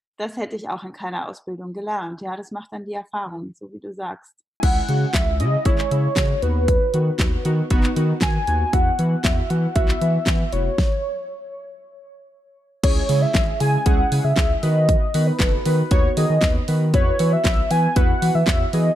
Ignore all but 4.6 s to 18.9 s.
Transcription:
<<
  \new Staff \with { instrumentName = "Soft synth lead" } { \time 4/4 \key cis \minor \tempo 4 = 117 fis''4 e''8 dis''8 cis''4. b'8~ | b'4. r4. gis''4 | fis''4 e''8 fis''8 e''4. cis''8~ | cis''4. r2 r8 |
cis''8. e''8. gis''8 fis''8. e''8. dis''8~ | dis''8. b'8. b'8 cis''8 dis''4 r8 | cis''8. e''8. gis''8 fis''8. e''8. dis''8 | }
  \new Staff \with { instrumentName = "Synth keys" } { \time 4/4 \key cis \minor <gis cis' e'>8 <gis cis' fis'>8 <gis cis' e'>8 <gis cis' e'>8 <gis cis' e'>8 <gis cis' e'>8 <gis cis' fis'>8 <b dis' fis'>8~ | <b dis' fis'>8 <b dis' fis'>8 <b dis' fis'>8 <b dis' fis'>8 <b dis' fis'>8 <b dis' fis'>8 <dis' fis'>8 <b dis' fis'>8 | <b e' fis'>8 <b e' fis'>8 <b e' fis'>8 <b e' fis'>8 <b e' fis'>8 <b e' fis'>8 <b e' fis'>8 <b e' fis'>8 | r1 |
<gis cis' e' gis'>8 <gis cis' e' gis'>8 <gis cis' e' gis'>8 <gis cis' e' gis'>8 <gis cis' e' gis'>8 <gis cis' e' gis'>8 <gis cis' e' gis'>8 <b dis' fis' b'>8~ | <b dis' fis' b'>8 <b dis' fis' b'>8 <b dis' fis' a'>8 <b dis' fis' b'>8 <b dis' fis' cis''>8 <b dis' fis' gis'>8 <b dis' fis' b'>8 <b dis' fis' b'>8 | <b e' fis' b'>8 <b e' fis' b'>8 <b e' fis' b'>8 <b e' fis' b'>8 <b e' fis' b'>8 <b e' fis' b'>8 <b e' fis' cis''>8 <b e' fis' gis'>8 | }
  \new Staff \with { instrumentName = "Sub bass" } { \clef bass \time 4/4 \key cis \minor cis,8 cis8 cis,8 cis8 gis,,8 cis8 cis8 dis,8~ | dis,8 dis8 dis,8 dis8 fis,,8 dis8 dis8 dis,8 | e,8 e8 e,8 e8 b,,8 e8 e8 eis,,8 | r1 |
cis,8 cis8 gis,,8 cis8 cis,8 cis16 cis16 cis,8 dis8~ | dis8 dis8 fis,,8 dis8 dis,8 dis16 dis16 dis,8 dis8 | e,8 e8 b,,8 e8 e,8 e16 e16 e,8 e8 | }
  \new DrumStaff \with { instrumentName = "Drums" } \drummode { \time 4/4 <cymc hh bd>8 hh8 <hc hh bd sn>8 hh8 <hh bd>16 hc16 hh8 <hc hh bd sn>8 hh8 | <hh bd>8 hh8 <hc hh bd sn>8 hh8 <hh bd>16 hc16 hh8 <hc hh bd sn>8 hh8 | <hh bd>8 hh8 <hc hh bd sn>8 hh8 <hh bd>16 hc16 hh8 <hc hh bd sn>8 hh8 | <bd sn>4 r4 r4 r4 |
<cymc hh bd>8 hho8 <hc hh bd sn>8 hho8 <hh bd>8 hho8 <hc hh bd sn>8 hho8 | <hh bd>8 hho8 <hc hh bd sn>8 hho8 <hh bd>8 hho8 <hc hh bd sn>8 hho8 | <hh bd>8 hho8 <hc hh bd sn>8 hho8 <hh bd>8 hho8 <hc hh bd sn>8 hho8 | }
>>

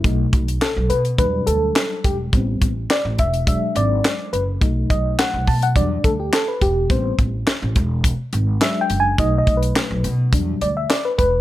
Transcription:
<<
  \new Staff \with { instrumentName = "FM electric piano" } { \time 4/4 \key e \minor \tempo 4 = 105 r4 a'8 b'8 b'8 a'4 g'8 | r4 d''8 e''8 e''8 d''4 b'8 | r8 dis''8 fis''8 a''16 fis''16 d''8 a'16 g'16 a'16 b'16 g'8 | c''8 r2 r8 \tuplet 3/2 { e''8 g''8 gis''8 } |
\tuplet 3/2 { dis''8 dis''8 b'8~ } b'8. r8. d''16 e''16 d''16 b'16 b'8 | }
  \new Staff \with { instrumentName = "FM electric piano" } { \clef bass \time 4/4 \key e \minor <fis a dis'>8 r4. <fis g d'>2 | <g b c'>8 r4. <fis gis d'>4. r8 | <fis a dis'>2 <fis g d'>8 r4. | <g b c'>8 r2 r8 <fis gis d'>4 |
<fis a dis'>2 <fis g d'>8 r4. | }
  \new Staff \with { instrumentName = "Upright bass" } { \clef bass \time 4/4 \key e \minor b,,8 b,,8 r16 b,,16 b,8 e,8 d,8 r8 e,,8 | a,,8 a,,8 r16 a,,16 e,,8. r16 gis,,8 r8 fis,,8 | b,,8 b,,8 r16 b,,16 b,8 e,8 d,8 r8 e,,8 | a,,8 a,,8 r16 a,,16 e,,8. r16 gis,,8 r8 fis,,8 |
b,,8 b,,8 r16 b,,16 b,8 e,8 d,8 r8 e,,8 | }
  \new DrumStaff \with { instrumentName = "Drums" } \drummode { \time 4/4 <hh bd>8 <hh bd>16 hh16 <hc hh sn>8 hh16 hh16 <hh bd>8 hh8 <hc hh sn>8 <hh bd>8 | <hh bd>8 <hh bd>8 <hc hh sn>8 <hh bd>16 hh16 <hh bd>8 hh8 <hc hh sn>8 hh8 | <hh bd>8 <hh bd>8 <hc hh sn>8 <hho bd>16 hh16 <hh bd>8 <hh bd>8 <hc hh sn>8 <hh bd>8 | <hh bd>8 <hh bd>8 <hc hh sn>8 <hh bd>8 <hh bd>8 hh8 <hc hh sn>8 hh8 |
<hh bd>8 <hh bd>16 hh16 <hc hh sn>8 hh8 <hh bd>8 hh8 <hc hh sn>8 <hh bd>8 | }
>>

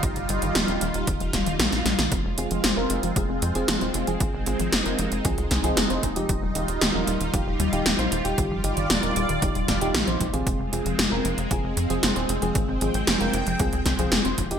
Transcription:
<<
  \new Staff \with { instrumentName = "FM electric piano" } { \time 4/4 \key f \dorian \tempo 4 = 115 r1 | r8 <c' f' aes'>8. <c' f' bes'>8. <c' f' aes'>8. <c' f' aes'>8 <c' f' c''>8 <c' f' aes'>16~ | <c' f' aes'>8 <c' f' aes'>8. <c' f' bes'>8. <c' f' aes'>8. <c' f' aes'>8 <c' f' c''>8 <ees' f' g'>16~ | <ees' f' g'>8 <ees' f' g'>8. <ees' f' bes'>8. <ees' f' g'>8. <ees' f' g'>8 <ees' f' c''>8 <ees' f' g'>16~ |
<ees' f' g'>8 <ees' f' g'>8. <ees' f' bes'>8. <ees' f' g'>8. <ees' f' g'>8 <ees' f' c''>8 <c' f' aes'>16~ | <c' f' aes'>8 <c' f' aes'>8. <c' f' bes'>8. <c' f' aes'>8. <c' f' aes'>8 <c' f' c''>8 <c' f' aes'>16~ | <c' f' aes'>8 <c' f' aes'>8. <c' f' bes'>8. <c' f' aes'>8. <c' f' aes'>8 <c' f' c''>8 <ees' f' g'>16 | }
  \new Staff \with { instrumentName = "Analog synth pad" } { \time 4/4 \key f \dorian << { f'1~ | f'1 | ees'1 | f'1 |
d''1 | r1 | g''1 | } \\ { <g ees'>1 | <aes c'>1~ | <aes c'>1 | g1~ |
g1 | <aes c'>1~ | <aes c'>1 | } >> }
  \new Staff \with { instrumentName = "Synth arpeggio sound" } { \clef bass \time 4/4 \key f \dorian f16 r16 g16 ees16 f16 g16 ees16 r16 ees16 f16 g16 ees16 f16 r16 g16 ees16 | f16 aes16 c'16 f16 aes16 r16 c'16 f16 aes16 c'16 f16 r16 f16 aes16 c'16 f16 | aes16 r16 c'16 f16 aes16 c'16 f16 r16 f16 aes16 c'16 f16 aes16 r16 c'16 f16 | f16 g16 ees16 r16 ees16 f16 g16 ees16 f16 r16 g16 ees16 f16 g16 ees16 r16 |
ees16 f16 g16 ees16 f16 r16 g16 ees16 f16 g16 ees16 r16 ees16 f16 g16 ees16 | aes16 r16 c'16 f16 aes16 c'16 f16 r16 f16 aes16 c'16 f16 aes16 r16 c'16 f16 | aes16 c'16 f16 r16 f16 aes16 c'16 f16 r8 c'16 f16 aes16 c'16 f16 r16 | }
  \new Staff \with { instrumentName = "Analog synth bass" } { \clef bass \time 4/4 \key f \dorian g,,16 g,,16 g,,16 g,,16 ees,,16 ees,,16 ees,,16 ees,,16 ees,,16 ees,,16 ees,,16 ees,,16 bes,,16 bes,,16 bes,,16 bes,,16 | f,,16 f,,16 f,,16 f,,16 f,,16 f,,16 f,,16 f,,16 f,,16 f,,16 f,16 f,,16 f,,16 ees,,16 f,,16 f,,16 | aes,,16 aes,,16 aes,,16 aes,,16 f,,16 f,,16 f,,16 f,,16 c,16 c,16 c,16 c,16 f,,16 f,,16 f,,16 f,,16 | ees,,16 ees,,16 ees,,16 ees,,16 ees,,16 ees,,16 ees,,16 ees,,16 ees,,16 ees,,16 ees,16 ees,,16 ees,,16 bes,,16 ees,,16 ees,,16 |
g,,16 g,,16 g,,16 g,,16 ees,,16 ees,,16 ees,,16 ees,,16 ees,,16 ees,,16 ees,,16 ees,,16 bes,,16 bes,,16 bes,,16 bes,,16 | f,,16 f,,16 f,,16 f,,16 f,,16 f,,16 f,,16 f,,16 f,,16 f,,16 f,16 f,,16 f,,16 ees,,16 f,,16 f,,16 | aes,,16 aes,,16 aes,,16 aes,,16 f,,16 f,,16 f,,16 f,,16 c,16 c,16 c,16 c,16 f,,16 f,,16 f,,16 f,,16 | }
  \new DrumStaff \with { instrumentName = "Drums" } \drummode { \time 4/4 <hh bd>16 hh16 hh16 hh16 <hh sn>16 hh16 hh16 hh16 <hh bd>16 hh16 <hh bd sn>16 hh16 <hh sn>16 <hh sn>16 <hh sn>16 <hh sn>16 | <hh bd>8 hh16 hh16 <hh sn>8 hh16 hh16 <hh bd>8 hh16 hh16 <hh sn>16 hh16 hh16 hh16 | <hh bd>8 hh16 hh16 <hh sn>16 hh16 hh16 hh16 <hh bd>16 hh16 <hh bd sn>16 hh16 <hh sn>16 hh16 <hh bd>16 hh16 | <hh bd>8 hh16 hh16 <hh sn>8 hh16 hh16 <hh bd>8 hh16 hh16 <hh sn>16 hh16 hh16 hh16 |
<hh bd>8 hh16 hh16 <hh sn>16 hh16 hh16 hh16 <hh bd>16 hh16 <hh bd sn>16 hh16 <hh sn>16 hh16 <hh bd>16 hh16 | <hh bd>8 hh16 hh16 <hh sn>8 hh16 hh16 <hh bd>8 hh16 hh16 <hh sn>16 hh16 hh16 hh16 | <hh bd>8 hh16 hh16 <hh sn>16 hh16 hh16 hh16 <hh bd>16 hh16 <hh bd sn>16 hh16 <hh sn>16 hh16 <hh bd>16 hh16 | }
>>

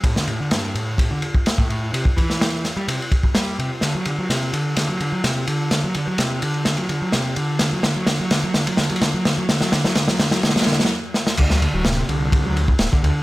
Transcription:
<<
  \new Staff \with { instrumentName = "Picked electric bass" } { \clef bass \time 4/4 \key d \mixolydian \tempo 4 = 127 a,16 d16 a,16 d16 g,8 a,8. d16 r8. a,16 a,8 | c16 r16 e4 r16 g16 c16 r8. g8 c16 r16 | d16 fis16 d16 fis16 c8 d8 d16 fis16 d16 fis16 c8 d8 | d16 fis16 d16 fis16 c8 d8 d16 fis16 d16 fis16 c8 d8 |
d16 fis16 d16 fis16 d16 fis16 d16 fis16 d16 fis16 d16 fis16 d16 fis16 d16 fis16 | d16 fis16 d16 fis16 d16 fis16 d16 fis16 d16 fis16 d16 fis16 r4 | d16 fis16 d16 fis16 c8 d8. fis16 r8. d16 d8 | }
  \new Staff \with { instrumentName = "Detuned saw bass" } { \clef bass \time 4/4 \key d \mixolydian r1 | r1 | r1 | r1 |
r1 | r1 | d,8 r16 d,,8 r16 c,8. d,8 r16 d,,16 r16 d,16 r16 | }
  \new DrumStaff \with { instrumentName = "Drums" } \drummode { \time 4/4 <bd cymr>16 sn16 cymr8 <cymr sn>8 cymr8 <bd cymr>8 cymr16 bd16 <cymr sn>16 bd16 cymr8 | cymr16 bd16 <bd cymr>16 sn16 <cymr sn>8 <cymr sn>16 cymr16 cymr16 cymr16 <bd cymr>16 bd16 <cymr sn>8 cymr8 | <cymr sn>8 cymr8 <cymr sn>8 cymr8 <cymr sn>8 cymr8 <cymr sn>8 cymr8 | <cymr sn>8 cymr8 <cymr sn>8 cymr16 cymr16 <cymr sn>16 cymr16 cymr8 <cymr sn>8 cymr8 |
<cymr sn>8 <cymr sn>8 <cymr sn>8 <cymr sn>8 <cymr sn>16 cymr16 <cymr sn>32 cymr32 cymr32 cymr32 <cymr sn>8 <cymr sn>8 | <cymr sn>16 sn16 <cymr sn>16 sn16 <cymr sn>16 sn16 <cymr sn>16 <cymr sn>16 <cymr sn>32 sn32 <cymr sn>32 sn32 <cymr sn>32 sn32 sn32 sn32 r8 sn16 sn16 | <cymc bd cymr>16 sn16 cymr8 <cymr sn>8 cymr8 <bd cymr>8 cymr16 bd16 <cymr sn>16 bd16 cymr8 | }
>>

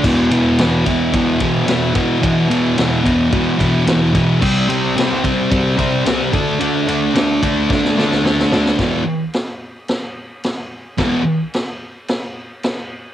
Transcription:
<<
  \new Staff \with { instrumentName = "Distorted electric guitar" } { \clef bass \time 4/4 \key d \lydian \tempo 4 = 110 <e, b, e>8 <e, b, e>8 <e, b, e>8 <e, b, e>8 <e, b, e>8 <e, b, e>8 <e, b, e>8 <e, b, e>8 | <e, b, e>8 <e, b, e>8 <e, b, e>8 <e, b, e>8 <e, b, e>8 <e, b, e>8 <e, b, e>8 <e, b, e>8 | <c g c'>8 <c g c'>8 <c g c'>8 <c g c'>8 <c g c'>8 <c g c'>8 <c g c'>8 <d a d'>8 | <d a d'>8 <d a d'>8 <d a d'>8 <d a d'>8 <d a d'>8 <d a d'>8 <d a d'>8 <d a d'>8 |
<e, b, e>8 r2. r8 | <e, b, e>8 r2. r8 | }
  \new DrumStaff \with { instrumentName = "Drums" } \drummode { \time 4/4 <cymc bd>8 cymr8 <cymr sn>8 <bd cymr>8 <bd cymr>8 <bd cymr>8 <cymr sn>8 <bd cymr>8 | <bd cymr>8 cymr8 <cymr sn>8 <bd cymr>8 <bd cymr>8 <bd cymr>8 <cymr sn>8 <bd cymr>8 | <cymc bd>8 cymr8 <cymr sn>8 <bd cymr>8 <bd cymr>8 <bd cymr>8 <cymr sn>8 <bd cymr>8 | cymr8 cymr8 <cymr sn>8 <bd cymr>8 <bd sn>16 sn16 sn16 sn16 sn16 sn16 sn16 sn16 |
<cymc bd sn>4 <cymc sn>4 <cymc sn>4 <cymc sn>4 | <cymc bd sn>4 <cymc sn>4 <cymc sn>4 <cymc sn>4 | }
>>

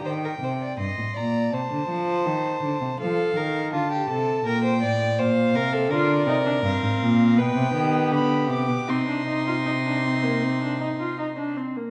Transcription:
<<
  \new Staff \with { instrumentName = "Violin" } { \time 4/4 \key c \minor \tempo 4 = 81 g''4 c'''8 bes''8 a''2 | f''4 a''4 g''4 f''4 | d''4 f''4 g''4 b''8 d'''8 | c'''2.~ c'''8 r8 | }
  \new Staff \with { instrumentName = "Violin" } { \time 4/4 \key c \minor c''16 bes'16 c''16 d''16 ees''8 d''8 c''2 | a'8 bes'8 f'16 g'16 a'8 bes'16 c''16 d''8 c''8 bes'16 a'16 | bes'2 b'8 g'4. | ees'2.~ ees'8 r8 | }
  \new Staff \with { instrumentName = "Viola" } { \time 4/4 \key c \minor r1 | r1 | f'8 ees'16 d'16 c'4 b2 | c'16 d'16 ees'16 f'16 ees'16 d'16 c'16 bes16 c'16 d'16 ees'16 f'16 ees'16 d'16 c'16 bes16 | }
  \new Staff \with { instrumentName = "Cello" } { \clef bass \time 4/4 \key c \minor ees8 c8 g,16 a,16 bes,8 c16 d16 f8 ees8 d16 c16 | f8 ees8 d8 c8 bes,8 a,8 bes,8 c8 | d8 c8 g,16 aes,16 bes,8 b,16 c16 ees8 d8 c16 b,16 | c2.~ c8 r8 | }
>>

